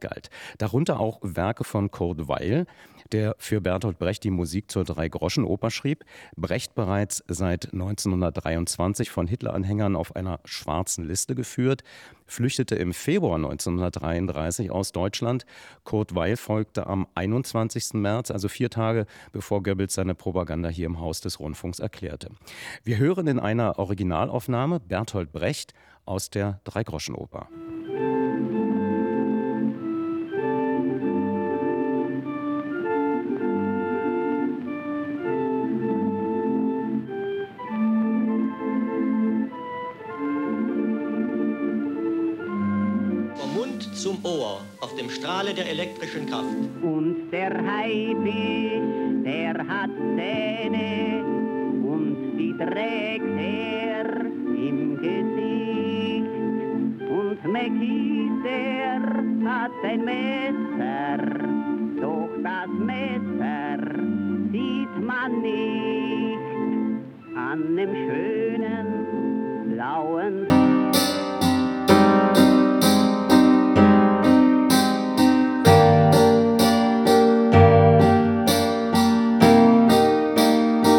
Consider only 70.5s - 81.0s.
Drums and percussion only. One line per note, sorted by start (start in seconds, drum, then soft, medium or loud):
70.93 tambourine loud
71.41 tambourine medium
71.88 tambourine medium
72.35 tambourine medium
72.81 tambourine medium
73.30 tambourine medium
74.24 tambourine soft
74.70 tambourine medium
75.17 tambourine medium
75.65 tambourine medium
76.12 tambourine medium
76.59 tambourine medium
77.07 tambourine medium
78.01 tambourine soft
78.47 tambourine medium
78.95 tambourine medium
79.42 tambourine medium
79.90 tambourine medium
80.38 tambourine medium
80.84 tambourine medium